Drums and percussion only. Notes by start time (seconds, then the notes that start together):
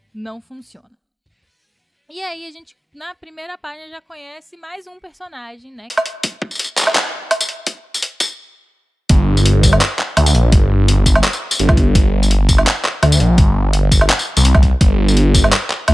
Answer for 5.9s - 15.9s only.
5.97 low woodblock
6.06 closed hi-hat
6.23 kick, closed hi-hat
6.42 kick
6.51 tambourine
6.55 tambourine
6.59 closed hi-hat, tambourine
6.64 tambourine
6.77 clap, closed hi-hat, tambourine
6.81 clap
6.83 clap
6.87 clap, low woodblock
6.89 clap
6.93 clap
6.95 clap, closed hi-hat
7.31 closed hi-hat, low woodblock
7.41 tambourine
7.49 closed hi-hat
7.67 kick, closed hi-hat
7.94 tambourine
8.02 closed hi-hat
8.20 kick, closed hi-hat, tambourine
9.09 kick, closed hi-hat
9.37 tambourine
9.46 closed hi-hat
9.63 kick, closed hi-hat, tambourine
9.73 low woodblock
9.81 clap, closed hi-hat
9.99 clap
10.17 closed hi-hat, low woodblock
10.26 tambourine
10.35 closed hi-hat
10.52 kick, closed hi-hat
10.88 closed hi-hat
11.06 kick, closed hi-hat, tambourine
11.15 low woodblock
11.24 clap, closed hi-hat
11.33 tambourine
11.51 tambourine
11.59 closed hi-hat
11.69 kick, low woodblock
11.77 kick, closed hi-hat
11.95 kick, closed hi-hat
12.23 tambourine
12.31 closed hi-hat
12.49 kick, closed hi-hat, tambourine
12.58 low woodblock
12.67 clap, closed hi-hat
12.85 clap
13.03 closed hi-hat, low woodblock
13.12 tambourine
13.20 closed hi-hat
13.38 kick, closed hi-hat
13.73 closed hi-hat
13.92 kick, closed hi-hat, tambourine
14.01 low woodblock
14.10 clap, closed hi-hat
14.19 tambourine
14.37 tambourine
14.45 closed hi-hat
14.55 kick, low woodblock
14.63 kick, closed hi-hat
14.81 kick, closed hi-hat
15.08 tambourine
15.17 closed hi-hat
15.34 kick, closed hi-hat, tambourine
15.44 low woodblock
15.52 clap, closed hi-hat
15.70 clap
15.88 closed hi-hat, low woodblock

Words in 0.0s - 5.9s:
não funciona? E aí a gente, na primeira página, já conhece mais um personagem, né?